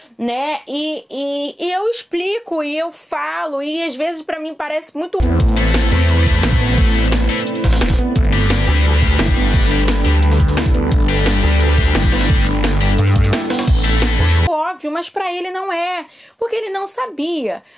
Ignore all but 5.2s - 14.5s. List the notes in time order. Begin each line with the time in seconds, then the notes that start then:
Already playing: E2 A3 C4 E4 A4 B4 C5 E5 B5
5.23 B3, closed hi-hat, cabasa
5.40 A1 A3, kick, closed hi-hat, cabasa
5.48 D5, closed hi-hat, cabasa
5.57 A3 E4 A4, closed hi-hat
5.74 snare, closed hi-hat, open hi-hat, cabasa
5.91 E2 A3 E4 A4, closed hi-hat, cabasa
6.09 closed hi-hat, cabasa
6.17 closed hi-hat
6.26 A3, kick, closed hi-hat, cabasa
6.35 cabasa
6.43 A1 E4, snare, closed hi-hat, cabasa
6.52 kick, snare
6.61 B3, closed hi-hat, cabasa
6.78 A3, kick, closed hi-hat, cabasa
6.86 closed hi-hat, cabasa
6.95 A3 E4 A4, closed hi-hat
7.04 closed hi-hat
7.12 snare, closed hi-hat, cabasa
7.29 A3 E4 A4, closed hi-hat, cabasa
7.47 closed hi-hat, cabasa
7.55 closed hi-hat
7.64 A1, kick, snare, closed hi-hat, open hi-hat, cabasa
7.73 snare, open hi-hat, cabasa
7.81 E1, snare, closed hi-hat, cabasa
7.90 kick, snare, closed hi-hat, open hi-hat
7.98 B3, closed hi-hat, cabasa
8.16 G1 G3 A3 D4 A4 B4, kick, closed hi-hat, cabasa
8.24 closed hi-hat, cabasa
8.33 G3 D4 G4, closed hi-hat
8.50 snare, closed hi-hat, open hi-hat, cabasa
8.61 G5
8.67 D2 G3 D4 G4, closed hi-hat, cabasa
8.85 closed hi-hat, cabasa
8.93 closed hi-hat
9.02 A3, kick, closed hi-hat, cabasa
9.11 cabasa
9.19 G1 E4, snare, closed hi-hat, cabasa
9.28 kick, snare
9.36 B3, closed hi-hat, cabasa
9.54 A3, kick, closed hi-hat, cabasa
9.62 closed hi-hat, cabasa
9.71 G3 D4 G4, closed hi-hat
9.80 closed hi-hat
9.88 snare, closed hi-hat, cabasa
10.05 D2 G3 D4 G4, closed hi-hat, cabasa
10.23 closed hi-hat, cabasa
10.31 snare, closed hi-hat
10.40 A3, kick, closed hi-hat, cabasa
10.48 snare, cabasa
10.57 E4, snare, closed hi-hat, cabasa
10.66 kick, closed hi-hat
10.74 B3, closed hi-hat, cabasa
10.92 G1 A3, kick, closed hi-hat, cabasa
11.00 closed hi-hat, cabasa
11.09 G3 D4 G4, closed hi-hat
11.26 snare, closed hi-hat, open hi-hat, cabasa
11.43 D2 G3 D4 G4, closed hi-hat, cabasa
11.61 closed hi-hat, cabasa
11.69 closed hi-hat
11.78 A3, kick, closed hi-hat, cabasa
11.86 cabasa
11.95 G1 E4, snare, closed hi-hat, cabasa
12.04 kick, snare
12.12 B3, snare, closed hi-hat, open hi-hat, cabasa
12.21 snare, open hi-hat
12.29 A3, kick, closed hi-hat, cabasa
12.38 closed hi-hat, cabasa
12.47 closed hi-hat
12.55 closed hi-hat
12.64 snare, closed hi-hat, cabasa
12.81 G1 G3 D4 G4, closed hi-hat, cabasa
12.90 closed hi-hat
12.98 G2, closed hi-hat, cabasa
13.07 snare, closed hi-hat
13.16 A3, kick, closed hi-hat, cabasa
13.24 snare, cabasa
13.33 E4, snare, closed hi-hat, open hi-hat, cabasa
13.42 closed hi-hat
13.50 B3, snare, closed hi-hat, open hi-hat, cabasa
13.59 snare, open hi-hat
13.67 A1 A3 C4 E4 B4 C5, kick, closed hi-hat, crash, cabasa
13.74 E5, closed hi-hat, cabasa
13.84 A3 E4 A4, closed hi-hat
14.02 snare, closed hi-hat, open hi-hat, cabasa
14.19 E2 A3 E4 A4, closed hi-hat, cabasa
14.36 closed hi-hat, cabasa